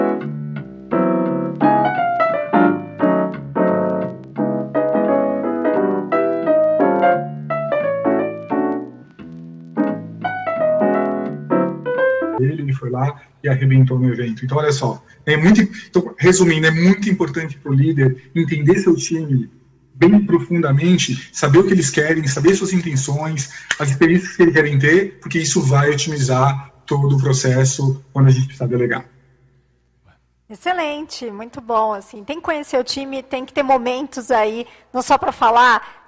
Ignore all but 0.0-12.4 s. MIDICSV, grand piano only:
0, 0, Header, 1, 2, 480
1, 0, Start_track
1, 0, Key_signature, 4, "minor"
1, 0, Tempo, 345026
1, 319, Time_signature, 4, 2, 24, 8
1, 17224, End_track
2, 0, Start_track
2, 0, Title_t, "Grand piano"
2, 0, Program_c, 0, 0
2, 1274, Note_on_c, 0, 59, 66
2, 1275, Note_on_c, 0, 54, 69
2, 1286, Note_on_c, 0, 60, 64
2, 1291, Note_on_c, 0, 64, 79
2, 2006, Note_off_c, 0, 59, 0
2, 2007, Note_off_c, 0, 54, 0
2, 2012, Note_off_c, 0, 60, 0
2, 2015, Note_off_c, 0, 64, 0
2, 2235, Note_on_c, 0, 52, 67
2, 2238, Note_on_c, 0, 56, 60
2, 2243, Note_on_c, 0, 59, 59
2, 2254, Note_on_c, 0, 63, 77
2, 2274, Note_on_c, 0, 80, 82
2, 2518, Note_off_c, 0, 52, 0
2, 2520, Note_off_c, 0, 56, 0
2, 2522, Note_off_c, 0, 59, 0
2, 2528, Note_off_c, 0, 63, 0
2, 2560, Note_off_c, 0, 80, 0
2, 2569, Note_on_c, 0, 78, 91
2, 2722, Note_off_c, 0, 78, 0
2, 2752, Note_on_c, 0, 77, 75
2, 3039, Note_off_c, 0, 77, 0
2, 3057, Note_on_c, 0, 76, 103
2, 3206, Note_off_c, 0, 76, 0
2, 3249, Note_on_c, 0, 74, 80
2, 3515, Note_on_c, 0, 54, 85
2, 3522, Note_on_c, 0, 62, 87
2, 3524, Note_on_c, 0, 56, 77
2, 3531, Note_on_c, 0, 65, 93
2, 3663, Note_off_c, 0, 54, 0
2, 3666, Note_off_c, 0, 62, 0
2, 3667, Note_off_c, 0, 56, 0
2, 3670, Note_off_c, 0, 65, 0
2, 4127, Note_off_c, 0, 74, 0
2, 4165, Note_on_c, 0, 54, 70
2, 4170, Note_on_c, 0, 57, 56
2, 4176, Note_on_c, 0, 61, 66
2, 4180, Note_on_c, 0, 63, 78
2, 4442, Note_off_c, 0, 54, 0
2, 4444, Note_off_c, 0, 57, 0
2, 4447, Note_off_c, 0, 61, 0
2, 4449, Note_off_c, 0, 63, 0
2, 4944, Note_on_c, 0, 54, 69
2, 4953, Note_on_c, 0, 57, 67
2, 4960, Note_on_c, 0, 60, 61
2, 4970, Note_on_c, 0, 63, 72
2, 5560, Note_off_c, 0, 54, 0
2, 5564, Note_off_c, 0, 57, 0
2, 5568, Note_off_c, 0, 60, 0
2, 5572, Note_off_c, 0, 63, 0
2, 6086, Note_on_c, 0, 52, 48
2, 6093, Note_on_c, 0, 56, 43
2, 6101, Note_on_c, 0, 59, 49
2, 6103, Note_on_c, 0, 63, 53
2, 6362, Note_off_c, 0, 52, 0
2, 6366, Note_off_c, 0, 56, 0
2, 6370, Note_off_c, 0, 59, 0
2, 6371, Note_off_c, 0, 63, 0
2, 6602, Note_on_c, 0, 75, 69
2, 6605, Note_on_c, 0, 63, 55
2, 6605, Note_on_c, 0, 71, 55
2, 6610, Note_on_c, 0, 68, 52
2, 6865, Note_on_c, 0, 52, 63
2, 6869, Note_off_c, 0, 75, 0
2, 6875, Note_on_c, 0, 56, 54
2, 6877, Note_on_c, 0, 59, 59
2, 6890, Note_on_c, 0, 75, 67
2, 7028, Note_off_c, 0, 63, 0
2, 7028, Note_off_c, 0, 71, 0
2, 7031, Note_off_c, 0, 68, 0
2, 7069, Note_on_c, 0, 73, 69
2, 7070, Note_on_c, 0, 61, 50
2, 7075, Note_on_c, 0, 68, 56
2, 7076, Note_on_c, 0, 64, 50
2, 7481, Note_off_c, 0, 52, 0
2, 7486, Note_off_c, 0, 56, 0
2, 7487, Note_off_c, 0, 59, 0
2, 7493, Note_off_c, 0, 75, 0
2, 7500, Note_off_c, 0, 73, 0
2, 7501, Note_off_c, 0, 61, 0
2, 7503, Note_off_c, 0, 68, 0
2, 7504, Note_off_c, 0, 64, 0
2, 7556, Note_on_c, 0, 71, 58
2, 7558, Note_on_c, 0, 64, 47
2, 7563, Note_on_c, 0, 59, 57
2, 7570, Note_on_c, 0, 68, 57
2, 7831, Note_off_c, 0, 68, 0
2, 7832, Note_off_c, 0, 71, 0
2, 7841, Note_off_c, 0, 64, 0
2, 7844, Note_off_c, 0, 59, 0
2, 7851, Note_on_c, 0, 68, 65
2, 7853, Note_on_c, 0, 71, 69
2, 7856, Note_on_c, 0, 75, 75
2, 7857, Note_on_c, 0, 63, 66
2, 8002, Note_on_c, 0, 55, 62
2, 8003, Note_off_c, 0, 68, 0
2, 8003, Note_off_c, 0, 71, 0
2, 8005, Note_off_c, 0, 75, 0
2, 8006, Note_off_c, 0, 63, 0
2, 8007, Note_on_c, 0, 59, 55
2, 8013, Note_on_c, 0, 62, 47
2, 8017, Note_on_c, 0, 66, 63
2, 8281, Note_off_c, 0, 55, 0
2, 8283, Note_off_c, 0, 59, 0
2, 8286, Note_off_c, 0, 62, 0
2, 8288, Note_off_c, 0, 66, 0
2, 8510, Note_on_c, 0, 67, 62
2, 8513, Note_on_c, 0, 71, 57
2, 8513, Note_on_c, 0, 76, 88
2, 8515, Note_on_c, 0, 64, 65
2, 8941, Note_off_c, 0, 67, 0
2, 8942, Note_off_c, 0, 71, 0
2, 8942, Note_off_c, 0, 76, 0
2, 8943, Note_off_c, 0, 64, 0
2, 8992, Note_on_c, 0, 75, 75
2, 8994, Note_on_c, 0, 63, 61
2, 9422, Note_off_c, 0, 75, 0
2, 9423, Note_off_c, 0, 63, 0
2, 9446, Note_on_c, 0, 55, 59
2, 9448, Note_on_c, 0, 60, 50
2, 9453, Note_on_c, 0, 61, 52
2, 9461, Note_on_c, 0, 65, 61
2, 9466, Note_on_c, 0, 73, 69
2, 9468, Note_on_c, 0, 67, 52
2, 9475, Note_on_c, 0, 69, 56
2, 9723, Note_off_c, 0, 55, 0
2, 9724, Note_off_c, 0, 60, 0
2, 9726, Note_off_c, 0, 61, 0
2, 9730, Note_off_c, 0, 65, 0
2, 9749, Note_off_c, 0, 73, 0
2, 9756, Note_off_c, 0, 67, 0
2, 9760, Note_off_c, 0, 69, 0
2, 9768, Note_on_c, 0, 77, 85
2, 9770, Note_on_c, 0, 73, 67
2, 9774, Note_on_c, 0, 72, 72
2, 9777, Note_on_c, 0, 65, 65
2, 9863, Note_off_c, 0, 77, 0
2, 9864, Note_off_c, 0, 73, 0
2, 9867, Note_off_c, 0, 72, 0
2, 9869, Note_off_c, 0, 65, 0
2, 10436, Note_on_c, 0, 76, 75
2, 10720, Note_off_c, 0, 76, 0
2, 10736, Note_on_c, 0, 74, 92
2, 10885, Note_off_c, 0, 74, 0
2, 10899, Note_on_c, 0, 73, 72
2, 11191, Note_on_c, 0, 61, 56
2, 11192, Note_on_c, 0, 57, 73
2, 11198, Note_on_c, 0, 64, 61
2, 11210, Note_on_c, 0, 66, 68
2, 11335, Note_off_c, 0, 73, 0
2, 11340, Note_off_c, 0, 61, 0
2, 11341, Note_off_c, 0, 57, 0
2, 11344, Note_off_c, 0, 64, 0
2, 11350, Note_off_c, 0, 66, 0
2, 11394, Note_on_c, 0, 74, 74
2, 11822, Note_off_c, 0, 74, 0
2, 11829, Note_on_c, 0, 57, 56
2, 11834, Note_on_c, 0, 61, 46
2, 11840, Note_on_c, 0, 66, 64
2, 11845, Note_on_c, 0, 62, 47
2, 12113, Note_off_c, 0, 57, 0
2, 12116, Note_off_c, 0, 61, 0
2, 12119, Note_off_c, 0, 66, 0
2, 12122, Note_off_c, 0, 62, 0
2, 13587, Note_on_c, 0, 56, 54
2, 13592, Note_on_c, 0, 59, 46
2, 13601, Note_on_c, 0, 61, 45
2, 13603, Note_on_c, 0, 63, 61
2, 13737, Note_off_c, 0, 56, 0
2, 13740, Note_off_c, 0, 59, 0
2, 13744, Note_off_c, 0, 61, 0
2, 13746, Note_off_c, 0, 63, 0
2, 14250, Note_on_c, 0, 78, 84
2, 14546, Note_off_c, 0, 78, 0
2, 14560, Note_on_c, 0, 76, 74
2, 14716, Note_off_c, 0, 76, 0
2, 14752, Note_on_c, 0, 75, 68
2, 15031, Note_on_c, 0, 56, 62
2, 15038, Note_on_c, 0, 59, 59
2, 15040, Note_on_c, 0, 66, 72
2, 15041, Note_on_c, 0, 61, 60
2, 15180, Note_off_c, 0, 75, 0
2, 15226, Note_on_c, 0, 76, 67
2, 15643, Note_off_c, 0, 56, 0
2, 15646, Note_off_c, 0, 59, 0
2, 15647, Note_off_c, 0, 61, 0
2, 15647, Note_off_c, 0, 66, 0
2, 15657, Note_off_c, 0, 76, 0
2, 15998, Note_on_c, 0, 54, 63
2, 16001, Note_on_c, 0, 59, 57
2, 16014, Note_on_c, 0, 60, 61
2, 16018, Note_on_c, 0, 64, 72
2, 16143, Note_off_c, 0, 54, 0
2, 16144, Note_off_c, 0, 59, 0
2, 16151, Note_off_c, 0, 60, 0
2, 16153, Note_off_c, 0, 64, 0
2, 16494, Note_on_c, 0, 71, 79
2, 16643, Note_off_c, 0, 71, 0
2, 16665, Note_on_c, 0, 72, 89
2, 16953, Note_off_c, 0, 72, 0
2, 16991, Note_on_c, 0, 64, 60
2, 17132, Note_off_c, 0, 64, 0
2, 17156, Note_on_c, 0, 69, 64
2, 17224, Note_off_c, 0, 69, 0
2, 17224, End_track
0, 0, End_of_file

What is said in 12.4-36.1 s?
ele, ele foi lá e arrebentou no evento. Então, olha só, é muito, então, resumindo, é muito importante para o líder entender seu time bem profundamente, saber o que eles querem, saber suas intenções, as experiências que eles querem ter, porque isso vai otimizar todo o processo quando a gente precisar delegar. Excelente, muito bom. Assim, tem que conhecer o time, tem que ter momentos aí, não só para falar